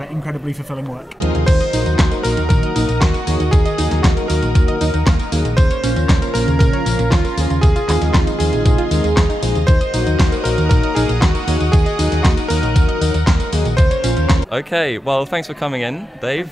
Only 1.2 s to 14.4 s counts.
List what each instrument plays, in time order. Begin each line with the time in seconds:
Already playing: string machine G#4 D#5 F5 C6
1.22 fingered electric bass D#2, synth arpeggio sound F3, analog polysynth C4 D#4 F4 A#4, closed hi-hat
1.35 fingered electric bass D#2, synth arpeggio sound C3, closed hi-hat
1.46 fingered electric bass D#2, synth arpeggio sound D#3, string machine A#4 D#5 F#5 D#6, electric grand piano C5, kick, closed hi-hat, tambourine, crash
1.61 synth arpeggio sound D#5, closed hi-hat, tambourine
1.73 fingered electric bass A#1, analog polysynth F#3 A#3 D#4 F#4, synth arpeggio sound D#4, open hi-hat, tambourine
1.86 fingered electric bass D#2, synth arpeggio sound D#4, closed hi-hat, tambourine
1.99 fingered electric bass D#2, synth arpeggio sound A#3, kick, snare, clap, closed hi-hat, tambourine
2.12 synth arpeggio sound A#4, closed hi-hat, tambourine
2.23 fingered electric bass A#1, analog polysynth F#3 A#3 D#4 F#4, synth arpeggio sound A#3, electric grand piano A#4, open hi-hat, tambourine
2.37 fingered electric bass D#2, synth arpeggio sound D#3, closed hi-hat, tambourine
2.49 fingered electric bass A#1, synth arpeggio sound D#3, electric grand piano A#4, kick, closed hi-hat, tambourine
2.63 synth arpeggio sound D#5, closed hi-hat
2.76 fingered electric bass A#1, analog polysynth F#3 A#3 D#4 A#4, synth arpeggio sound D#4, open hi-hat, tambourine
2.89 fingered electric bass A#1, synth arpeggio sound D#4, closed hi-hat, tambourine
3.00 fingered electric bass D#2, synth arpeggio sound A#3, electric grand piano F#4, kick, snare, clap, closed hi-hat, tambourine
3.14 synth arpeggio sound A#4, closed hi-hat, tambourine
3.27 fingered electric bass D#2, analog polysynth F#3 A#3 D#4 G#4, synth arpeggio sound A#3, open hi-hat, tambourine
3.40 fingered electric bass D#2, synth arpeggio sound D#3, closed hi-hat, tambourine
3.51 fingered electric bass D#2, synth arpeggio sound D#3, electric grand piano G#4, kick, closed hi-hat, tambourine
3.66 synth arpeggio sound D#5, closed hi-hat, tambourine
3.78 fingered electric bass D#2, analog polysynth F#3 A#3 D#4 F#4, synth arpeggio sound D#4, open hi-hat, tambourine
3.91 fingered electric bass D#2, synth arpeggio sound D#4, snare, closed hi-hat, tambourine
4.03 fingered electric bass D#2, synth arpeggio sound A#3, electric grand piano F#4, kick, snare, clap, closed hi-hat, tambourine
4.17 synth arpeggio sound A#4, closed hi-hat, tambourine
4.28 fingered electric bass D#2, analog polysynth F#3 A#3 D#4 F#4, synth arpeggio sound A#3, electric grand piano A#4, open hi-hat, tambourine
4.43 fingered electric bass A#1, synth arpeggio sound D#3, closed hi-hat, tambourine
4.55 fingered electric bass D#2, synth arpeggio sound D#3, kick, closed hi-hat, tambourine
4.68 synth arpeggio sound D#5, closed hi-hat
4.81 fingered electric bass D#2, analog polysynth F#3 A#3 D#4 A#4, synth arpeggio sound D#4, open hi-hat, tambourine
4.94 fingered electric bass D#2, synth arpeggio sound D#4, closed hi-hat, tambourine
5.07 fingered electric bass D#2, synth arpeggio sound A#3, kick, snare, clap, closed hi-hat, tambourine
5.19 synth arpeggio sound A#4, closed hi-hat, tambourine
5.32 fingered electric bass D#2, analog polysynth F#3 A#3 D#4 G#4, synth arpeggio sound A#3, open hi-hat, tambourine
5.45 fingered electric bass A#1, synth arpeggio sound D#3, closed hi-hat, tambourine
5.57 fingered electric bass D#2, synth arpeggio sound C#3, string machine C#4 F5 A#5, electric grand piano C5, kick, closed hi-hat, tambourine
5.71 synth arpeggio sound C#5, closed hi-hat, tambourine
5.83 fingered electric bass A#1, analog polysynth F3 A#3 C#4 F4, synth arpeggio sound C#4, open hi-hat, tambourine
5.96 fingered electric bass D#2, synth arpeggio sound C#4, closed hi-hat, tambourine
6.09 synth arpeggio sound A#3, kick, snare, clap, closed hi-hat, tambourine
6.22 synth arpeggio sound A#4, closed hi-hat, tambourine
6.34 fingered electric bass A#1, analog polysynth F3 A#3 C#4 F4, synth arpeggio sound A#3, electric grand piano A#4, open hi-hat, tambourine
6.47 fingered electric bass D#2, synth arpeggio sound C#3, closed hi-hat, tambourine
6.59 fingered electric bass A#1, synth arpeggio sound C#3, electric grand piano A#4, kick, closed hi-hat, tambourine
6.73 synth arpeggio sound C#5, closed hi-hat
6.86 fingered electric bass A#1, analog polysynth F3 A#3 C#4 A#4, synth arpeggio sound C#4, open hi-hat, tambourine
6.99 fingered electric bass A#1, synth arpeggio sound C#4, closed hi-hat, tambourine
7.10 fingered electric bass D#2, synth arpeggio sound A#3, electric grand piano F4, kick, snare, clap, closed hi-hat, tambourine
7.25 synth arpeggio sound A#4, closed hi-hat, tambourine
7.37 fingered electric bass D#2, analog polysynth F3 A#3 C#4 G#4, synth arpeggio sound A#3, open hi-hat, tambourine
7.50 fingered electric bass D#2, synth arpeggio sound C#3, closed hi-hat, tambourine
7.61 fingered electric bass D#2, synth arpeggio sound C3, electric grand piano G#4, string machine G#4 D#5 C6, kick, closed hi-hat, tambourine
7.76 synth arpeggio sound F4, closed hi-hat, tambourine
7.88 fingered electric bass D#2, analog polysynth D#3 G#3 C4 D#4 F4, synth arpeggio sound G#3, clap, open hi-hat, tambourine
8.01 fingered electric bass D#2, synth arpeggio sound G#3, snare, closed hi-hat, tambourine
8.13 fingered electric bass D#2, synth arpeggio sound F3, electric grand piano F4, kick, snare, clap, closed hi-hat, tambourine
8.27 synth arpeggio sound D#4, closed hi-hat, tambourine
8.39 fingered electric bass D#2, analog polysynth D#3 G#3 C4 D#4 F4, synth arpeggio sound F3, electric grand piano G#4, open hi-hat, tambourine
8.52 fingered electric bass A#1, synth arpeggio sound C3, closed hi-hat, tambourine
8.66 fingered electric bass A#1, synth arpeggio sound C3, kick, closed hi-hat, tambourine
8.78 synth arpeggio sound F4, closed hi-hat
8.91 fingered electric bass D#2, analog polysynth D#3 G#3 C4 D#4 A#4, synth arpeggio sound G#3, open hi-hat, tambourine
9.04 fingered electric bass D#2, synth arpeggio sound G#3, closed hi-hat, tambourine
9.17 fingered electric bass D#2, synth arpeggio sound F3, kick, snare, clap, closed hi-hat, tambourine
9.30 synth arpeggio sound D#4, closed hi-hat, tambourine
9.42 fingered electric bass A#1, synth arpeggio sound F3, analog polysynth G#3 C4 D#4 G#4, open hi-hat, tambourine
9.55 fingered electric bass D#2, synth arpeggio sound C3, closed hi-hat, tambourine
9.67 fingered electric bass D#2, synth arpeggio sound D#3, string machine A#4 F#5 D#6, electric grand piano C5, kick, closed hi-hat, tambourine
9.81 synth arpeggio sound D#5, closed hi-hat, tambourine
9.94 fingered electric bass A#1, analog polysynth F#3 A#3 D#4 F#4, synth arpeggio sound D#4, open hi-hat, tambourine
10.07 fingered electric bass D#2, synth arpeggio sound D#4, closed hi-hat, tambourine
10.19 fingered electric bass D#2, synth arpeggio sound A#3, kick, snare, clap, closed hi-hat, tambourine
10.32 synth arpeggio sound A#4, closed hi-hat, tambourine
10.44 fingered electric bass A#1, analog polysynth F#3 A#3 D#4 F#4, synth arpeggio sound A#3, electric grand piano A#4, open hi-hat, tambourine
10.58 fingered electric bass D#2, synth arpeggio sound D#3, closed hi-hat, tambourine
10.69 fingered electric bass A#1, synth arpeggio sound D#3, electric grand piano A#4, kick, closed hi-hat, tambourine
10.84 synth arpeggio sound D#5, closed hi-hat
10.95 fingered electric bass A#1, analog polysynth F#3 A#3 D#4 A#4, synth arpeggio sound D#4, electric grand piano G#4, open hi-hat, tambourine
11.09 fingered electric bass A#1, synth arpeggio sound D#4, closed hi-hat, tambourine
11.21 fingered electric bass D#2, synth arpeggio sound A#3, electric grand piano F#4, kick, snare, clap, closed hi-hat, tambourine
11.35 synth arpeggio sound A#4, closed hi-hat, tambourine
11.48 fingered electric bass D#2, analog polysynth F#3 A#3 D#4 G#4, synth arpeggio sound A#3, open hi-hat, tambourine
11.60 fingered electric bass D#2, synth arpeggio sound D#3, closed hi-hat, tambourine
11.72 fingered electric bass D#2, synth arpeggio sound D#3, electric grand piano G#4, kick, closed hi-hat, tambourine
11.86 synth arpeggio sound D#5, closed hi-hat, tambourine
11.99 fingered electric bass D#2, analog polysynth F#3 A#3 D#4 F#4, synth arpeggio sound D#4, open hi-hat, tambourine
12.12 fingered electric bass D#2, synth arpeggio sound D#4, snare, closed hi-hat, tambourine
12.23 fingered electric bass D#2, synth arpeggio sound A#3, electric grand piano F#4, kick, snare, clap, closed hi-hat, tambourine
12.37 synth arpeggio sound A#4, closed hi-hat, tambourine
12.48 fingered electric bass D#2, analog polysynth F#3 A#3 D#4 F#4, synth arpeggio sound A#3, electric grand piano A#4, open hi-hat, tambourine
12.63 fingered electric bass A#1, synth arpeggio sound D#3, closed hi-hat, tambourine
12.76 fingered electric bass D#2, synth arpeggio sound D#3, kick, closed hi-hat, tambourine
12.89 synth arpeggio sound D#5, closed hi-hat
13.01 fingered electric bass D#2, analog polysynth F#3 A#3 D#4 A#4, synth arpeggio sound D#4, open hi-hat, tambourine
13.14 fingered electric bass D#2, synth arpeggio sound D#4, closed hi-hat, tambourine
13.27 fingered electric bass D#2, synth arpeggio sound A#3, kick, snare, clap, closed hi-hat, tambourine
13.40 synth arpeggio sound A#4, closed hi-hat, tambourine
13.53 fingered electric bass D#2, analog polysynth F#3 A#3 D#4 G#4, synth arpeggio sound A#3, open hi-hat, tambourine
13.65 fingered electric bass A#1, synth arpeggio sound D#3, closed hi-hat, tambourine
13.77 fingered electric bass D#2, synth arpeggio sound C#3, string machine C#4 A#4 F5 A#5, electric grand piano C5, kick, closed hi-hat, tambourine
13.91 synth arpeggio sound C#5, closed hi-hat, tambourine
14.04 fingered electric bass A#1, analog polysynth F3 A#3 C#4 F4, synth arpeggio sound C#4, open hi-hat, tambourine
14.17 fingered electric bass D#2, synth arpeggio sound C#4, closed hi-hat, tambourine
14.29 fingered electric bass D#2, synth arpeggio sound A#3, kick, snare, clap, closed hi-hat, tambourine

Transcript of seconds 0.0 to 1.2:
but incredibly fulfilling work.